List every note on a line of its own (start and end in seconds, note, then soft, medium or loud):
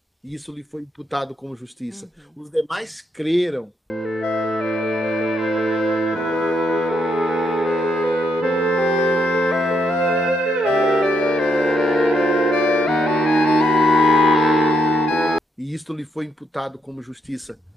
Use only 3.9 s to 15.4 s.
3.90 6.16 A2 medium
3.90 4.07 C5 medium
4.05 4.25 A4 medium
4.22 4.46 C5 medium
4.22 4.62 E5 loud
4.44 4.62 A4 medium
4.61 6.94 E4 medium
4.61 4.84 C5 medium
4.61 5.39 D5 loud
4.83 5.04 A4 medium
5.02 5.23 C5 medium
5.21 5.38 A4 medium
5.38 6.14 C5 loud
5.38 5.60 C5 medium
5.59 5.79 A4 medium
5.78 5.97 C5 medium
5.95 6.13 A4 medium
6.13 8.40 E2 medium
6.13 6.34 B4 medium
6.13 6.90 B4 loud
6.32 6.54 G#4 medium
6.52 6.72 B4 medium
6.70 6.90 G#4 medium
6.89 7.67 G#4 medium
6.89 7.66 A4 loud
6.89 7.12 B4 medium
7.10 7.30 G#4 medium
7.28 7.47 B4 medium
7.46 7.65 G#4 medium
7.64 8.41 G#4 loud
7.64 7.86 B4 medium
7.64 8.05 C5 medium
7.85 8.06 G#4 medium
8.04 8.41 B4 medium
8.04 8.25 B4 medium
8.23 8.42 G#4 medium
8.41 10.33 F2 medium
8.41 8.80 A4 medium
8.41 8.62 C5 medium
8.41 9.53 C5 loud
8.61 8.80 A4 medium
8.78 9.15 G4 loud
8.78 9.00 C5 medium
8.98 9.15 A4 medium
9.16 9.52 A4 medium
9.16 9.36 C5 medium
9.35 9.54 A4 medium
9.52 10.66 C5 loud
9.52 9.73 C5 medium
9.52 9.91 E5 loud
9.71 9.89 A4 medium
9.89 10.10 C5 medium
9.89 10.38 F5 loud
10.09 10.29 A4 medium
10.28 10.47 C5 medium
10.46 10.64 A4 medium
10.65 12.83 D2 loud
10.65 11.13 G4 loud
10.65 10.86 D5 medium
10.65 11.04 E5 loud
10.84 11.04 A#4 medium
11.02 11.40 D5 loud
11.02 11.24 D5 medium
11.23 11.40 A#4 medium
11.39 12.83 F4 medium
11.39 11.79 C5 loud
11.39 11.61 D5 medium
11.60 11.79 A#4 medium
11.77 12.15 A#4 loud
11.77 11.96 D5 medium
11.95 12.13 A#4 medium
12.13 12.50 C5 loud
12.13 12.34 D5 medium
12.33 12.52 A#4 medium
12.50 12.70 D5 medium
12.50 12.89 D5 loud
12.69 12.87 A#4 medium
12.87 15.06 D#2 loud
12.87 13.63 D#4 medium
12.87 13.08 D#4 medium
12.87 13.08 F#5 loud
13.07 13.27 F#4 medium
13.07 13.28 A5 loud
13.26 13.46 D#4 medium
13.26 13.47 G#5 loud
13.44 13.62 F#4 medium
13.44 13.62 A5 loud
13.61 13.83 D#4 medium
13.61 14.00 F#4 medium
13.61 14.37 B5 loud
13.81 14.02 F#4 medium
13.98 14.20 D#4 medium
13.98 14.37 G#4 loud
14.19 14.36 F#4 medium
14.35 14.58 D#4 medium
14.35 14.74 A4 medium
14.35 15.06 A5 loud
14.57 14.76 F#4 medium
14.72 14.94 D#4 medium
14.72 15.09 F#4 medium
14.93 15.09 F#4 medium
15.07 15.38 E2 medium
15.07 15.38 E4 loud
15.07 15.29 B4 medium
15.07 15.38 G#5 loud
15.28 15.38 G#4 medium